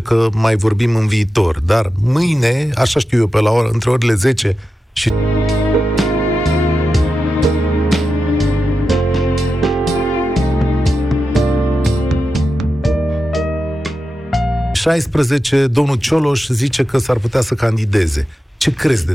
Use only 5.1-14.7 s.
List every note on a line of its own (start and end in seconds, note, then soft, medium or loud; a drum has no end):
5.10 6.42 G#1 loud
5.10 6.42 G#2 medium
5.10 12.81 C3 medium
5.10 8.85 D#3 medium
5.10 5.69 G#3 medium
5.10 8.85 G#3 medium
5.10 8.85 A#3 medium
5.10 5.69 C4 medium
5.10 8.85 C4 medium
5.10 5.70 D#4 medium
5.10 5.98 D#4 loud
5.10 5.70 A#4 medium
5.49 closed hi-hat medium
5.49 tambourine medium
5.73 7.34 G#3 medium
5.73 7.35 C4 medium
5.73 7.35 D#4 medium
5.73 7.35 A#4 loud
5.97 6.95 F4 loud
5.97 snare loud
5.97 closed hi-hat medium
5.97 tambourine medium
6.46 7.39 D#2 medium
6.46 closed hi-hat medium
6.46 tambourine soft
6.94 7.92 D#4 loud
6.94 kick medium
6.94 closed hi-hat loud
6.94 tambourine medium
7.42 8.36 D#2 medium
7.42 8.82 D#3 medium
7.42 8.82 G#3 medium
7.42 8.82 C4 medium
7.42 8.82 A#4 loud
7.42 closed hi-hat medium
7.42 tambourine soft
7.91 8.85 D4 loud
7.91 snare loud
7.91 closed hi-hat medium
7.91 tambourine medium
8.40 8.86 G1 medium
8.40 closed hi-hat medium
8.40 tambourine soft
8.89 10.32 F1 loud
8.89 12.81 F3 medium
8.89 9.58 A3 medium
8.89 12.81 A3 medium
8.89 9.58 C4 medium
8.89 9.83 C4 loud
8.89 9.59 F4 medium
8.89 9.59 C5 medium
8.89 snare medium
8.89 closed hi-hat medium
9.14 snare medium
9.38 closed hi-hat medium
9.38 tambourine medium
9.62 11.26 A3 medium
9.62 11.27 C4 medium
9.62 11.27 F4 medium
9.62 11.27 G4 loud
9.62 snare medium
9.87 10.33 F4 loud
9.87 closed hi-hat medium
9.87 high tom medium
9.87 tambourine loud
10.36 11.31 C2 medium
10.36 10.86 D#4 medium
10.36 closed hi-hat medium
10.36 high tom medium
10.36 tambourine soft
10.61 mid tom medium
10.85 11.86 D4 loud
10.85 kick medium
10.85 closed hi-hat loud
10.85 tambourine soft
11.11 mid tom medium
11.35 12.31 C2 medium
11.35 12.77 A3 medium
11.35 12.77 C4 medium
11.35 12.77 F4 medium
11.35 12.78 D5 medium
11.35 closed hi-hat medium
11.35 mid tom medium
11.35 tambourine soft
11.84 12.35 C4 loud
11.84 closed hi-hat medium
11.84 mid tom loud
11.84 tambourine medium
12.11 floor tom medium
12.35 12.81 D2 medium
12.35 12.85 A3 medium
12.35 closed hi-hat medium
12.35 floor tom loud
12.35 tambourine soft
12.60 floor tom loud
12.84 14.30 D#2 medium
12.84 14.74 D#3 medium
12.84 14.30 D#3 soft
12.84 14.74 G3 medium
12.84 13.32 G3 soft
12.84 14.74 A#3 medium
12.84 13.33 D#4 soft
12.84 13.33 A#4 medium
12.84 13.36 D5 medium
12.84 kick medium
12.84 closed hi-hat medium
13.33 14.74 G3 medium
13.33 14.74 D#4 soft
13.33 14.74 A#4 medium
13.33 14.37 D#5 medium
13.33 closed hi-hat medium
13.85 cross-stick medium
13.85 closed hi-hat medium
14.33 14.74 A#1 medium
14.33 14.74 F5 medium
14.33 closed hi-hat medium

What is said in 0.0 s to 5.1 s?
că mai vorbim în viitor. Dar mâine, așa știu eu, pe la oră, între orele 10 și